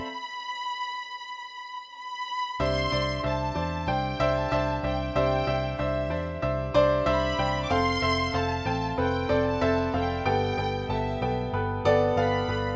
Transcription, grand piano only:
X:1
M:4/4
L:1/8
Q:1/4=94
K:C
V:1 name="Grand piano"
z8 | [Dce] [Dcd] [Dce] [Dcd] [Dcg] [Dce] [Dce] [Dce] | [Dce] [Dce] [Dce] [Dcd] [Dce] [Dcd] [Dce] [Dcg] | [CAf] [CAe] [CAf] [CAg] [CAB] [CAd] [CAe] [CAf] |
[B,Ag] [B,Ag] [B,Aa] [B,Ag] [B,AB] [B,Ad] [B,Af] [B,AB] |]
V:2 name="Grand piano" clef=bass
z8 | C,3 z4 z | C,3 z4 z | z8 |
G,,3 z4 z |]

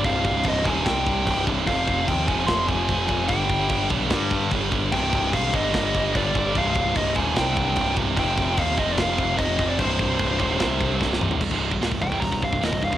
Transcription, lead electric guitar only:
X:1
M:4/4
L:1/16
Q:1/4=148
K:Cm
V:1 name="Lead electric guitar"
f4 e2 a2 g6 z2 | f4 g2 a2 c'2 a4 a2 | g6 z8 z2 | g4 f2 e6 d4 |
f4 e2 a2 g6 z2 | g4 f2 e d f4 e3 d | c12 z4 | z6 g2 b2 f2 e2 f2 |]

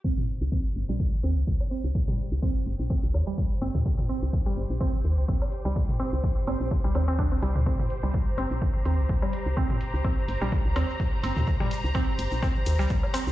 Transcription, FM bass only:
X:1
M:4/4
L:1/16
Q:"Swing 16ths" 1/4=126
K:Cm
V:1 name="FM bass" clef=bass
z3 C,, z2 G,,, B,,, z2 E,, C,, B,,, z2 C,, | z3 C,, z2 G,,, B,,, z C,, E,, z3 G,,, E,, | z3 C,, z2 G,,, B,,, z2 E,, C,, B,,, z2 C,, | z3 C,, z2 G,,, B,,, z C,, E,,3 C,, C,, D,, |
z3 C,, z2 G,,, B,,, z2 E,, C,, B,,, z2 C,, | z3 C,, z2 G,,, B,,, z C,, E,, z3 G,,, E,, | z3 C,, z2 G,,, B,,, z2 E,, C,, B,,, z2 C,, |]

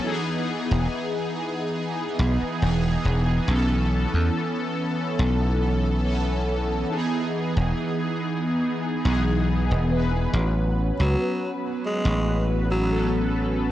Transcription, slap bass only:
X:1
M:4/4
L:1/16
Q:"Swing 16ths" 1/4=70
K:E
V:1 name="Slap bass" clef=bass
z3 E,,, z6 B,,, z E,,,2 E,,,2 | B,,,3 E,, z4 B,,,8 | z3 E,,, z6 B,,,3 E,,,3 | A,,,3 C,, z4 A,,,8 |]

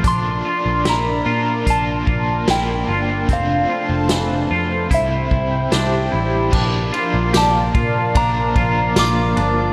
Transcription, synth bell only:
X:1
M:4/4
L:1/8
Q:1/4=74
K:Bblyd
V:1 name="Synth bell"
c'2 b2 a2 g2 | f4 e3 z | z2 a2 b2 d'2 |]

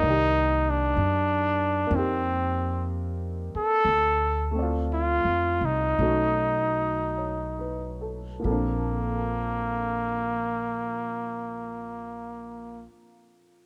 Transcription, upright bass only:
X:1
M:4/4
L:1/8
Q:"Swing" 1/4=53
K:Bb
V:1 name="Upright bass" clef=bass
C,,2 _G,,2 F,,3 z | D,,2- (3D,, F,, C,, =B,,,4 | B,,,8 |]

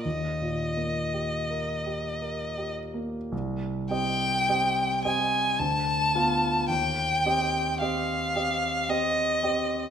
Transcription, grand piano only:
X:1
M:3/4
L:1/8
Q:1/4=55
K:Eb
V:1 name="Grand piano"
(3E,, B,, B, (3G B G (3B G B, | [K:Cm] C,, [CGe] [CGe] [CGe] D,, [=B,Ff] | E,, [CGe] [CGe] [CGe] [CGe] [CGe] |]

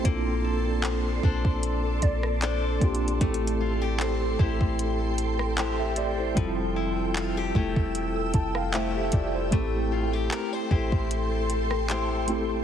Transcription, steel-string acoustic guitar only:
X:1
M:4/4
L:1/16
Q:"Swing 16ths" 1/4=76
K:Aphr
V:1 name="Steel-string acoustic guitar"
B,2 A2 c2 [DAc]6 [DAc]4 | A,2 F G c2 [EGc]6 [EGc]4 | F,2 E2 F G [A,EG]6 [A,EG]4 | A,2 F G B c [EGc]6 [EGc]4 |]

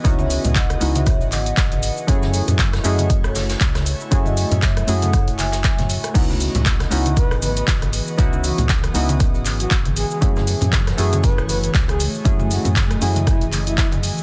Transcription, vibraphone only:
X:1
M:4/4
L:1/16
Q:"Swing 16ths" 1/4=118
K:F#dor
V:1 name="Vibraphone"
z [ce]2 z [df]2 z [ce]2 z [df]4- [df] z | [Ac]2 z4 [Fd]2 z [Ac] z6 | z [Fd]2 z e2 z [Af]2 z [eg]4- [eg] z | z16 |
z16 | z16 | z16 |]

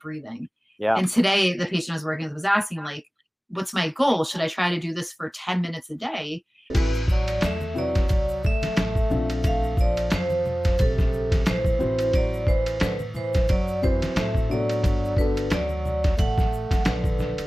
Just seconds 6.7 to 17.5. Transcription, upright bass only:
X:1
M:4/4
L:1/16
Q:"Swing 16ths" 1/4=89
K:Ador
V:1 name="Upright bass" clef=bass
A,,,4 E,,4 C,,3 z A,,,2 _B,,,2- | _B,,,4 =F,,4 B,,,4 B,,,2 A,,,2- | A,,,4 A,,4 F,,3 z A,,4 | G,,,4 D,,4 A,,,3 z _B,,,3 z |]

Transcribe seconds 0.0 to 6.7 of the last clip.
breathing. Yeah. And today, the patient I was working with was asking, like, what's my goal? Should I try to do this for 10 minutes a day?